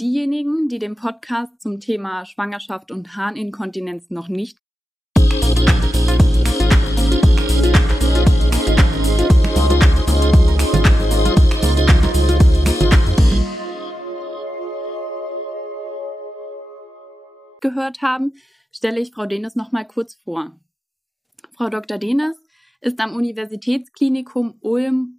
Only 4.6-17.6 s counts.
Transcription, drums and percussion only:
5.16 kick, closed hi-hat, ride, shaker
5.31 finger snap, shaker
5.42 open hi-hat, shaker
5.56 closed hi-hat, shaker
5.68 kick, clap, closed hi-hat, ride, shaker
5.82 closed hi-hat, shaker
5.94 open hi-hat, shaker
6.08 closed hi-hat, shaker
6.20 kick, closed hi-hat, ride, shaker
6.34 closed hi-hat, shaker
6.46 finger snap, open hi-hat, shaker
6.60 closed hi-hat, shaker
6.71 kick, clap, closed hi-hat, ride, shaker
6.86 shaker
6.97 open hi-hat, shaker
7.12 closed hi-hat, shaker
7.23 kick, closed hi-hat, ride, shaker
7.38 finger snap, shaker
7.49 open hi-hat, shaker
7.63 closed hi-hat, shaker
7.75 kick, clap, closed hi-hat, ride, shaker
7.89 clap, closed hi-hat, shaker
8.01 open hi-hat, shaker
8.15 closed hi-hat, shaker
8.27 kick, closed hi-hat, ride, shaker
8.41 closed hi-hat, shaker
8.52 finger snap, open hi-hat, shaker
8.67 closed hi-hat, shaker
8.78 kick, clap, closed hi-hat, ride, shaker
8.93 shaker
9.04 open hi-hat, shaker
9.19 closed hi-hat, shaker
9.30 kick, closed hi-hat, ride, shaker
9.44 finger snap, muted conga, shaker
9.56 open hi-hat, high conga, shaker
9.70 closed hi-hat, muted conga, shaker
9.82 kick, clap, closed hi-hat, ride, shaker
9.96 closed hi-hat, shaker
10.08 open hi-hat, muted conga, high conga, shaker
10.22 closed hi-hat, shaker
10.33 kick, closed hi-hat, ride, muted conga, shaker
10.48 closed hi-hat, shaker
10.59 finger snap, open hi-hat, shaker
10.73 closed hi-hat, muted conga, low conga, shaker
10.85 kick, clap, closed hi-hat, ride, shaker
11.00 muted conga, shaker
11.11 open hi-hat, shaker
11.25 closed hi-hat, high conga, shaker
11.37 kick, closed hi-hat, ride, muted conga, shaker
11.51 finger snap, shaker
11.63 open hi-hat, muted conga, high conga, shaker
11.77 closed hi-hat, shaker
11.89 kick, clap, closed hi-hat, ride, shaker
12.03 clap, closed hi-hat, muted conga, shaker
12.14 open hi-hat, high conga, shaker
12.29 closed hi-hat, muted conga, shaker
12.40 kick, closed hi-hat, ride, shaker
12.55 closed hi-hat, shaker
12.66 finger snap, open hi-hat, muted conga, shaker
12.81 closed hi-hat, low conga, shaker
12.92 kick, clap, closed hi-hat, ride, muted conga, shaker
13.06 closed hi-hat, shaker
13.18 kick, crash
13.32 muted conga, high conga

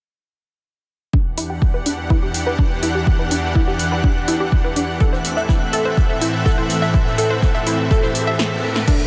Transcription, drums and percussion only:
1.13 kick
1.38 open hi-hat
1.62 kick
1.86 open hi-hat
2.10 kick
2.34 open hi-hat
2.59 kick
2.83 open hi-hat
3.07 kick
3.31 open hi-hat
3.55 kick
3.79 open hi-hat
4.04 kick
4.28 open hi-hat
4.52 kick
4.76 open hi-hat
5.00 kick, closed hi-hat
5.13 snare
5.25 snare, closed hi-hat, open hi-hat
5.37 closed hi-hat
5.49 kick, snare, closed hi-hat
5.73 closed hi-hat, open hi-hat
5.97 kick, closed hi-hat
6.21 closed hi-hat, open hi-hat
6.46 kick, snare, closed hi-hat
6.70 snare, closed hi-hat, open hi-hat
6.82 snare
6.94 kick, closed hi-hat
7.06 snare
7.18 closed hi-hat, open hi-hat
7.42 kick, snare, closed hi-hat
7.54 closed hi-hat
7.67 closed hi-hat, open hi-hat
7.91 kick, closed hi-hat
8.03 snare
8.15 closed hi-hat, open hi-hat
8.39 snare
8.76 snare
8.88 kick, closed hi-hat, crash, shaker
9.00 snare, closed hi-hat, shaker

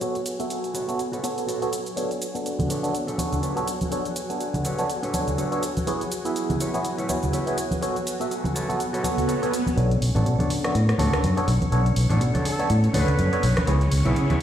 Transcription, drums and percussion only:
0.01 closed hi-hat, shaker
0.15 closed hi-hat, shaker
0.26 closed hi-hat, shaker
0.40 closed hi-hat, shaker
0.50 closed hi-hat, shaker
0.64 closed hi-hat, shaker
0.75 closed hi-hat, shaker
0.89 closed hi-hat, shaker
0.99 closed hi-hat, shaker
1.13 closed hi-hat, shaker
1.24 closed hi-hat, shaker
1.38 closed hi-hat, shaker
1.49 closed hi-hat, shaker
1.62 closed hi-hat, shaker
1.73 closed hi-hat, shaker
1.86 closed hi-hat, shaker
1.97 closed hi-hat, shaker
2.11 closed hi-hat, shaker
2.22 closed hi-hat, tambourine, shaker
2.35 closed hi-hat, shaker
2.46 closed hi-hat, shaker
2.59 closed hi-hat, tambourine, high conga, low conga, shaker
2.70 closed hi-hat, tambourine, shaker
2.83 closed hi-hat, tambourine, shaker
2.94 closed hi-hat, tambourine, shaker
3.08 closed hi-hat, shaker
3.18 closed hi-hat, tambourine, high conga, shaker
3.32 closed hi-hat, tambourine, low conga, shaker
3.43 closed hi-hat, shaker
3.57 closed hi-hat, shaker
3.67 closed hi-hat, tambourine, shaker
3.80 closed hi-hat, tambourine, high conga, shaker
3.92 closed hi-hat, tambourine, shaker
4.05 closed hi-hat, shaker
4.15 closed hi-hat, tambourine, shaker
4.30 closed hi-hat, shaker
4.40 closed hi-hat, tambourine, shaker
4.54 closed hi-hat, tambourine, high conga, low conga, shaker
4.65 closed hi-hat, tambourine, shaker
4.79 closed hi-hat, tambourine, shaker
4.89 closed hi-hat, shaker
5.03 closed hi-hat, shaker
5.14 closed hi-hat, tambourine, high conga, shaker
5.27 closed hi-hat, tambourine, low conga, shaker
5.38 closed hi-hat, shaker
5.52 closed hi-hat, shaker
5.63 closed hi-hat, tambourine, shaker
5.76 closed hi-hat, tambourine, high conga, shaker
5.87 closed hi-hat, tambourine, shaker
6.01 closed hi-hat, shaker
6.12 closed hi-hat, tambourine, shaker
6.25 closed hi-hat, tambourine, shaker
6.36 closed hi-hat, shaker
6.50 closed hi-hat, tambourine, high conga, low conga, shaker
6.60 closed hi-hat, tambourine, shaker
6.74 closed hi-hat, tambourine, shaker
6.85 closed hi-hat, tambourine, shaker
6.98 closed hi-hat, shaker
7.09 closed hi-hat, tambourine, high conga, shaker
7.22 closed hi-hat, tambourine, low conga, shaker
7.33 closed hi-hat, shaker
7.47 closed hi-hat, shaker
7.58 closed hi-hat, tambourine, shaker
7.71 closed hi-hat, tambourine, high conga, shaker
7.82 closed hi-hat, tambourine, shaker
7.96 closed hi-hat, tambourine, shaker
8.06 closed hi-hat, tambourine, shaker
8.20 closed hi-hat, tambourine, shaker
8.31 closed hi-hat, tambourine, shaker
8.44 closed hi-hat, tambourine, high conga, low conga, shaker
8.56 closed hi-hat, shaker
8.69 closed hi-hat, tambourine, shaker
8.80 closed hi-hat, tambourine, shaker
8.94 closed hi-hat, shaker
9.03 closed hi-hat, tambourine, high conga, shaker
9.18 closed hi-hat, tambourine, low conga, shaker
9.29 closed hi-hat, tambourine, shaker
9.42 closed hi-hat, tambourine, shaker
9.53 closed hi-hat, tambourine, shaker
9.66 closed hi-hat, tambourine, high conga, shaker
9.77 closed hi-hat, tambourine
9.91 closed hi-hat
10.02 open hi-hat
10.16 closed hi-hat
10.26 closed hi-hat
10.39 closed hi-hat, tambourine, high conga, low conga
10.50 open hi-hat, tambourine
10.64 cross-stick, closed hi-hat, tambourine
10.75 closed hi-hat
10.89 cross-stick, closed hi-hat
10.98 open hi-hat, tambourine, high conga
11.12 cross-stick, closed hi-hat, tambourine, low conga
11.24 closed hi-hat, tambourine
11.37 closed hi-hat
11.48 open hi-hat
11.61 closed hi-hat, tambourine, high conga
11.72 closed hi-hat
11.86 closed hi-hat
11.96 open hi-hat, tambourine
12.10 closed hi-hat
12.21 closed hi-hat
12.35 closed hi-hat, tambourine, high conga, low conga
12.45 open hi-hat, tambourine
12.60 closed hi-hat, tambourine
12.70 closed hi-hat, tambourine
12.84 closed hi-hat
12.94 open hi-hat, tambourine, high conga
13.08 closed hi-hat, tambourine, low conga
13.19 closed hi-hat, tambourine
13.33 closed hi-hat
13.43 open hi-hat
13.56 cross-stick, closed hi-hat, tambourine, high conga
13.67 closed hi-hat, tambourine
13.81 closed hi-hat
13.92 open hi-hat
14.06 closed hi-hat
14.16 closed hi-hat, tambourine
14.30 closed hi-hat, tambourine, high conga, low conga

